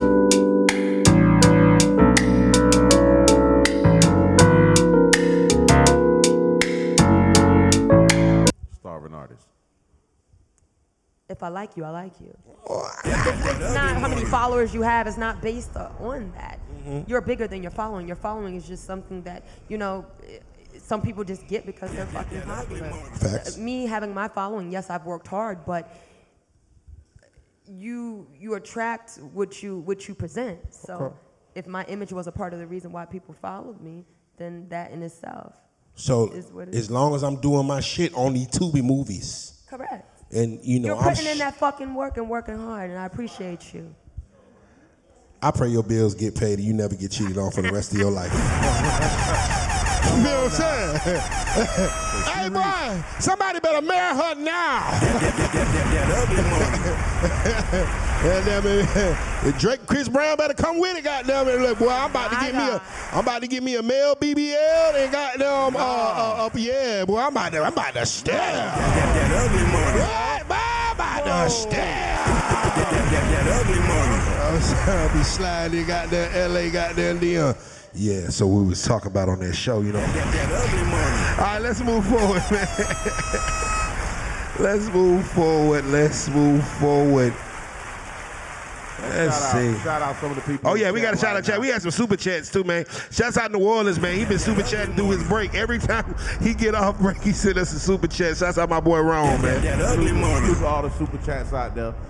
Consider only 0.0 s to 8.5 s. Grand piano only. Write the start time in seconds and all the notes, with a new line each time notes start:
1.06 A1
1.43 A1
1.99 B1
3.84 A1
4.03 F#1
4.40 G#1
5.50 C#2
5.69 C#2
6.99 F#1
7.36 F#1
7.91 A1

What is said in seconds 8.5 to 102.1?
Starving artist. If I like you, I like you. It's not how many followers you have. It's not based on that. Mm-hmm. You're bigger than your following. Your following is just something that you know. Some people just get because they're fucking popular. Facts. Me having my following, yes, I've worked hard, but you you attract what you what you present. So Okay. if my image was a part of the reason why people followed me, then that in itself, So Is what it as is. long as I'm doing my shit on these Tubi movies, correct. And you know, You're I'm putting in that fucking work and working hard, and I appreciate you. I pray your bills get paid and you never get cheated on for the rest of your life. you know what I'm saying? hey, boy, somebody better marry her now. That money. It. Drake, Chris Brown better come with it, goddamn it. Look, boy, I'm about to get me a. I'm about to get me a male BBL and goddamn, uh, uh, up, yeah, boy, I'm about to, I'm about to stare. That, that ugly money. What, boy, I'm about to stare. That, that, that ugly money. I'll be sliding, goddamn LA, goddamn Dion. Yeah, so we was talking about on that show, you know. That, that ugly money. All right, let's move forward, man. let's move forward. Let's move forward. Shout out, see. shout out some of the people. Oh yeah, we got a shout right out chat. We had some super chats too, man. Shouts out New Orleans, man. He been super chatting through his break. Every time he get off break, he send us a super chat. Shouts out my boy Ron, man. That ugly money. Salute to all the super chats out there.